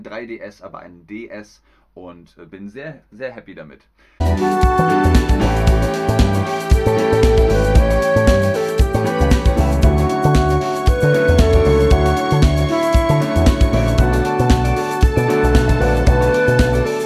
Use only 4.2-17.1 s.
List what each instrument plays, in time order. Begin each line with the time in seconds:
Already playing: picked electric bass E2, grand piano E3 G3 B3 D4 F#4 G4, string section B4 B5
4.25 clean electric guitar G3 D4 F#4, closed hi-hat, shaker
4.37 clean electric guitar G3 D4 F#4, alto flute F#4, string section A4 A5, open hi-hat
4.52 muted clean electric guitar stroke, closed hi-hat, shaker
4.61 muted picked electric bass stroke, kick, closed hi-hat, shaker
4.78 picked electric bass E3, muted clean electric guitar stroke, closed hi-hat, shaker
4.88 grand piano E3 G3 B3 D4 A4, clean electric guitar G3 D4 F#4, closed hi-hat
5.04 picked electric bass E2, muted clean electric guitar stroke, closed hi-hat, shaker
5.15 muted clean electric guitar stroke, kick, snare, shaker
5.29 clean electric guitar G3 D4 F#4, kick, closed hi-hat, shaker
5.40 picked electric bass A1, grand piano E3 G3 A3 C#4 G4, clean electric guitar E4 G4 E5, string section G4 G5, snare, open hi-hat
5.56 muted clean electric guitar stroke, closed hi-hat, shaker
5.67 alto flute G4, muted clean electric guitar stroke, kick, closed hi-hat, shaker
5.82 clean electric guitar E4 G4 C#5, closed hi-hat, shaker
5.94 clean electric guitar E4 G4 C#5, closed hi-hat
6.08 picked electric bass A2, muted clean electric guitar stroke, closed hi-hat, shaker
6.19 picked electric bass G2, muted clean electric guitar stroke, kick, snare, shaker
6.34 clean electric guitar E4 G4 C#5, closed hi-hat, shaker
6.45 clean electric guitar E4 G4 C#5, open hi-hat
6.60 muted clean electric guitar stroke, closed hi-hat, shaker
6.70 muted picked electric bass stroke, muted clean electric guitar stroke, kick, closed hi-hat, shaker
6.74 alto flute A4
6.86 picked electric bass A2, clean electric guitar E4 G4 C#5, closed hi-hat, shaker
6.96 grand piano E3 G3 A3 C#4 G4, clean electric guitar E4 G4 C#5, closed hi-hat
7.12 picked electric bass A2, muted clean electric guitar stroke, closed hi-hat, shaker
7.23 picked electric bass A1, muted clean electric guitar stroke, kick, snare, shaker
7.37 clean electric guitar E4 G4 E5, kick, closed hi-hat, shaker
7.48 picked electric bass G#1, grand piano E3 G3 A3 C#4 G4, clean electric guitar E4 G4 C#5, open hi-hat
7.53 alto flute B4
7.64 muted clean electric guitar stroke, closed hi-hat, shaker
7.75 picked electric bass A1, grand piano E3 G3 A3 C#4 G4, alto flute C#5, muted clean electric guitar stroke, kick, closed hi-hat, shaker
7.90 clean electric guitar E4 G4 C#5, closed hi-hat, shaker
8.02 clean electric guitar E4 G4 C#5, closed hi-hat, shaker
8.16 picked electric bass A2, muted clean electric guitar stroke, closed hi-hat, shaker
8.27 picked electric bass G2, muted clean electric guitar stroke, kick, snare, shaker
8.42 clean electric guitar E4 G4 C#5, closed hi-hat, shaker
8.54 clean electric guitar E4 G4 C#5, alto flute A4, open hi-hat, shaker
8.68 muted clean electric guitar stroke, closed hi-hat, shaker
8.78 alto flute G4, muted picked electric bass stroke, muted clean electric guitar stroke, kick, closed hi-hat, shaker
8.94 picked electric bass A2, clean electric guitar E4 G4 C#5, closed hi-hat, shaker
9.04 grand piano E3 G3 A3 C#4 G4, string section B4 B5, muted clean electric guitar stroke, closed hi-hat, shaker
9.19 picked electric bass C#2, muted clean electric guitar stroke, closed hi-hat, shaker
9.31 muted clean electric guitar stroke, kick, snare, shaker
9.45 clean electric guitar E4 G4 C#5, kick, closed hi-hat, shaker
9.57 picked electric bass C#2, grand piano E3 G3 A3 C#4 G4, clean electric guitar E4 G4 E5, open hi-hat, shaker
9.71 muted clean electric guitar stroke, closed hi-hat, shaker
9.82 picked electric bass D2, grand piano D3 F#3 A3 C#4 E4, alto flute F#4, string section C#5 C#6, muted clean electric guitar stroke, kick, closed hi-hat, shaker
9.98 clean electric guitar E4 F#4 C#5, closed hi-hat, shaker
10.10 clean electric guitar E4 F#4 C#5, closed hi-hat
10.23 picked electric bass D3, closed hi-hat, shaker
10.35 picked electric bass D2, muted clean electric guitar stroke, kick, snare, shaker
10.48 clean electric guitar E4 F#4 C#5, closed hi-hat, shaker
10.61 clean electric guitar E4 F#4 C#5, open hi-hat
10.76 muted clean electric guitar stroke, closed hi-hat, shaker
10.86 alto flute B4, muted picked electric bass stroke, muted clean electric guitar stroke, kick, closed hi-hat, shaker
11.01 picked electric bass D3, clean electric guitar E4 F#4 C#5, closed hi-hat, shaker
11.12 grand piano D3 F#3 A3 C#4 E4, clean electric guitar E4 F#4 C#5, closed hi-hat
11.28 picked electric bass E2, muted clean electric guitar stroke, closed hi-hat, shaker
11.38 picked electric bass E2, alto flute A4, muted clean electric guitar stroke, kick, snare, shaker
11.53 clean electric guitar E4 F#4 D5, kick, closed hi-hat, shaker
11.65 picked electric bass C#2, grand piano D3 F#3 A3 C#4 E4, clean electric guitar E4 F#4 C#5, open hi-hat
11.80 muted clean electric guitar stroke, closed hi-hat, shaker
11.90 picked electric bass D2, grand piano D3 F#3 A3 C#4 E4, alto flute F#4, muted clean electric guitar stroke, kick, closed hi-hat, shaker
12.06 clean electric guitar E4 F#4 C#5, closed hi-hat, shaker
12.17 clean electric guitar E4 F#4 C#5, closed hi-hat
12.31 picked electric bass D3, muted clean electric guitar stroke, closed hi-hat, shaker
12.42 picked electric bass D2, muted clean electric guitar stroke, kick, snare, shaker
12.57 clean electric guitar E4 F#4 C#5, closed hi-hat, shaker
12.69 clean electric guitar E4 F#4 C#5, alto flute E4, open hi-hat
12.83 muted clean electric guitar stroke, closed hi-hat, shaker
12.93 muted picked electric bass stroke, muted clean electric guitar stroke, kick, closed hi-hat, shaker
13.09 picked electric bass D3, clean electric guitar E4 F#4 C#5, closed hi-hat, shaker
13.20 grand piano D3 F#3 A3 C#4 E4, clean electric guitar E4 F#4 C#5, closed hi-hat
13.36 picked electric bass E2, muted clean electric guitar stroke, closed hi-hat, shaker
13.46 muted clean electric guitar stroke, kick, snare, shaker
13.60 clean electric guitar E4 F#4 C#5, kick, closed hi-hat, shaker
13.72 picked electric bass A#1, grand piano D3 F#3 A3 C#4 E4, clean electric guitar E4 F#4 D5, open hi-hat
13.87 muted clean electric guitar stroke, closed hi-hat, shaker
13.97 picked electric bass B1, grand piano D3 F#3 A3 B3 F#4, alto flute F#4, string section A4 A5, muted clean electric guitar stroke, kick, closed hi-hat, shaker
14.12 clean electric guitar F#4 A4 D5, closed hi-hat, shaker
14.25 clean electric guitar F#4 A4 D5, closed hi-hat
14.39 picked electric bass B2, muted clean electric guitar stroke, closed hi-hat, shaker
14.50 picked electric bass B1, muted clean electric guitar stroke, kick, snare, shaker
14.64 clean electric guitar F#4 A4 D5, closed hi-hat, shaker
14.76 clean electric guitar F#4 A4 D5, open hi-hat
14.91 muted clean electric guitar stroke, closed hi-hat, shaker
15.01 alto flute A4, muted clean electric guitar stroke, muted picked electric bass stroke, kick, closed hi-hat, shaker
15.16 picked electric bass B2, clean electric guitar F#4 A4 D5, closed hi-hat, shaker
15.28 grand piano D3 F#3 A3 B3 F#4, clean electric guitar F#4 A4 D5, closed hi-hat
15.43 picked electric bass B1, muted clean electric guitar stroke, closed hi-hat, shaker
15.54 picked electric bass B1, muted clean electric guitar stroke, kick, snare, shaker
15.68 clean electric guitar F#4 A4 E5, kick, closed hi-hat, shaker
15.80 picked electric bass A#1, grand piano D3 F#3 A3 B3 F#4, clean electric guitar F#4 A4 D5, alto flute B4, open hi-hat
15.96 muted clean electric guitar stroke, closed hi-hat, shaker
16.05 picked electric bass B1, grand piano D3 F#3 A3 B3 F#4, alto flute B4, muted clean electric guitar stroke, kick, closed hi-hat, shaker
16.21 clean electric guitar F#4 A4 D5, closed hi-hat, shaker
16.33 clean electric guitar F#4 A4 D5, closed hi-hat
16.48 picked electric bass B2, muted clean electric guitar stroke, closed hi-hat, shaker
16.59 picked electric bass B1, muted clean electric guitar stroke, kick, snare, shaker
16.73 clean electric guitar F#4 A4 D5, closed hi-hat, shaker
16.84 clean electric guitar F#4 A4 D5, alto flute A4, open hi-hat
16.99 muted clean electric guitar stroke, closed hi-hat, shaker